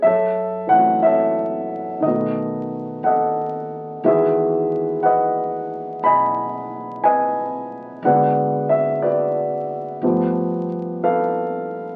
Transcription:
0.02 2.00 F#2 medium
0.02 0.72 E5 medium
0.07 1.05 A4 medium
0.07 1.05 C#5 medium
0.67 2.02 E3 soft
0.67 2.02 A3 soft
0.67 1.00 F#5 medium
0.74 2.05 C#4 soft
0.74 2.04 F#4 soft
1.02 2.01 A4 medium
1.02 2.01 C#5 soft
1.02 2.06 E5 medium
2.00 3.00 B1 medium
2.00 4.02 D#3 soft
2.00 4.04 A3 soft
2.00 2.99 D#5 medium
2.06 4.06 B3 soft
2.06 2.10 F#4 soft
2.06 3.05 A4 soft
2.11 4.04 F#4 soft
3.03 3.99 D#2 medium
3.03 4.01 A4 soft
3.03 4.01 D#5 soft
3.03 4.07 F#5 medium
4.04 5.99 E2 medium
4.04 8.04 D#3 soft
4.04 8.03 E3 soft
4.04 8.03 G#3 soft
4.04 8.04 F#4 medium
4.04 5.04 B4 soft
4.04 5.08 E5 medium
4.08 6.01 G#4 medium
5.03 7.00 B4 soft
5.03 6.04 D#5 medium
5.03 5.99 F#5 medium
6.03 7.99 B1 medium
6.03 7.04 D#5 soft
6.03 7.02 G#5 soft
6.03 7.06 B5 medium
7.04 8.00 B4 soft
7.04 8.00 D#5 medium
7.04 8.06 G#5 medium
8.02 9.98 G#1 medium
8.02 10.03 D3 soft
8.02 10.03 G#3 soft
8.02 10.02 B3 soft
8.02 9.02 F#4 soft
8.02 9.01 D5 soft
8.02 8.67 F#5 medium
8.07 9.02 B4 soft
8.69 9.03 E5 medium
9.02 9.99 F#4 soft
9.02 10.65 B4 soft
9.02 10.65 D5 medium
10.02 11.95 G1 medium
10.02 11.95 F3 soft
10.02 11.95 A3 soft
10.02 11.95 B3 soft
10.02 11.95 G4 soft
11.04 11.95 A4 soft
11.04 11.95 B4 soft
11.04 11.95 F5 medium

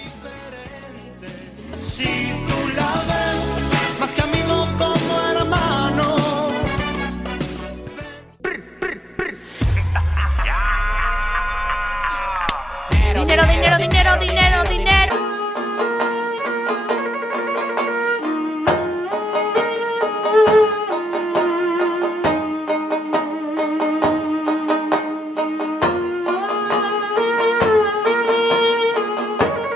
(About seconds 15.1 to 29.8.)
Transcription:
15.10 15.47 A#3 medium
15.10 15.47 F4 medium
15.10 15.57 G#4 medium
15.55 15.74 A#3 medium
15.55 15.74 F4 medium
15.55 15.82 G#4 medium
15.78 15.96 A#3 medium
15.78 15.97 F4 medium
15.78 16.39 A#4 medium
16.00 16.36 A#3 medium
16.00 16.37 F4 medium
16.40 16.49 C#5 medium
16.45 16.63 A#3 medium
16.45 16.63 F4 medium
16.45 16.71 A#4 medium
16.67 16.85 A#3 medium
16.67 16.86 F4 medium
16.67 16.91 G#4 medium
16.89 17.25 A#3 medium
16.89 17.26 F4 medium
16.89 16.99 A#4 medium
16.98 17.06 C#5 medium
17.05 17.15 A#4 medium
17.14 17.24 C#5 medium
17.22 17.32 A#4 medium
17.30 17.51 A#3 medium
17.30 17.40 C#5 medium
17.34 17.52 F4 medium
17.34 17.49 A#4 medium
17.47 17.56 C#5 medium
17.54 17.74 A#3 medium
17.54 17.75 F4 medium
17.54 17.63 A#4 medium
17.61 17.70 C#5 medium
17.69 17.79 A#4 medium
17.77 18.13 A#3 medium
17.77 18.14 F4 medium
17.77 17.89 C#5 medium
17.87 18.22 A#4 medium
18.22 18.59 A#3 medium
18.22 18.67 D#4 medium
18.22 18.59 F4 medium
18.66 19.03 G#3 loud
18.66 19.04 D#4 loud
18.66 19.12 F4 medium
18.66 frame drum medium
19.11 19.30 G#3 medium
19.11 19.30 D#4 medium
19.11 19.56 G#4 medium
19.11 frame drum soft
19.33 19.52 G#3 medium
19.33 19.53 D#4 medium
19.55 19.92 G#3 medium
19.55 19.93 D#4 medium
19.55 19.78 A#4 medium
19.55 frame drum medium
19.79 20.03 A#4 medium
20.01 20.19 G#3 medium
20.01 20.20 D#4 medium
20.01 20.92 G#4 loud
20.01 frame drum soft
20.23 20.41 G#3 medium
20.23 20.42 D#4 medium
20.46 20.81 G#3 medium
20.46 20.82 D#4 medium
20.46 frame drum medium
20.90 21.08 G#3 medium
20.90 21.09 D#4 medium
20.90 22.27 F4 loud
21.13 21.31 G#3 medium
21.13 21.32 D#4 medium
21.13 frame drum soft
21.35 21.71 G#3 medium
21.35 21.72 D#4 medium
21.35 frame drum medium
21.79 21.97 G#3 medium
21.79 21.98 D#4 medium
22.02 22.20 G#3 medium
22.02 22.21 D#4 medium
22.24 22.60 G#3 medium
22.24 22.61 D#4 loud
22.24 22.70 D#4 medium
22.24 frame drum medium
22.68 22.86 G#3 medium
22.68 22.87 D#4 medium
22.68 25.34 D#4 medium
22.68 frame drum soft
22.90 23.09 G#3 medium
22.90 23.09 D#4 medium
23.13 23.49 G#3 medium
23.13 23.50 D#4 medium
23.13 frame drum soft
23.57 23.76 G#3 medium
23.57 23.76 D#4 medium
23.57 frame drum soft
23.80 23.98 G#3 medium
23.80 23.99 D#4 medium
24.02 24.38 G#3 loud
24.02 24.39 D#4 loud
24.02 frame drum medium
24.46 24.65 G#3 medium
24.46 24.66 D#4 medium
24.68 24.87 G#3 medium
24.68 24.88 D#4 loud
24.68 frame drum soft
24.92 25.28 G#3 loud
24.92 25.29 D#4 loud
24.92 frame drum soft
25.37 25.55 G#3 medium
25.37 25.56 D#4 medium
25.37 25.84 D#4 medium
25.60 25.78 G#3 medium
25.60 25.78 D#4 medium
25.82 26.18 A#3 loud
25.82 26.30 F4 medium
25.82 26.18 F4 loud
25.82 frame drum medium
26.26 26.44 A#3 medium
26.26 26.45 F4 medium
26.26 27.18 G#4 medium
26.26 frame drum soft
26.49 26.67 A#3 medium
26.49 26.68 F4 medium
26.70 27.07 A#3 loud
26.70 27.08 F4 loud
26.70 frame drum soft
27.16 27.34 A#3 medium
27.16 27.35 F4 medium
27.16 27.62 A#4 medium
27.16 frame drum soft
27.38 27.56 A#3 medium
27.38 27.57 F4 medium
27.60 27.96 A#3 loud
27.60 27.97 F4 loud
27.60 28.07 G#4 loud
27.60 frame drum medium
28.05 28.23 A#3 medium
28.05 28.24 F4 medium
28.05 28.27 A#4 medium
28.28 28.46 A#3 medium
28.28 28.46 F4 medium
28.28 28.98 A#4 loud
28.28 frame drum soft
28.50 28.86 A#3 medium
28.50 28.87 F4 medium
28.50 frame drum medium
28.94 29.13 A#3 medium
28.94 29.13 F4 medium
28.94 29.42 G#4 medium
29.17 29.35 A#3 medium
29.17 29.36 F4 medium
29.39 29.75 C#3 loud
29.39 29.75 G#3 loud
29.39 29.49 A#4 medium
29.39 frame drum medium
29.47 29.57 C#5 medium
29.56 29.65 A#4 medium
29.64 29.73 C#5 medium
29.71 29.75 A#4 medium

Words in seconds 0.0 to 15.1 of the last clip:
Si tú la ves, más que amigo como hermano. Dinero, dinero, dinero, dinero, dinero.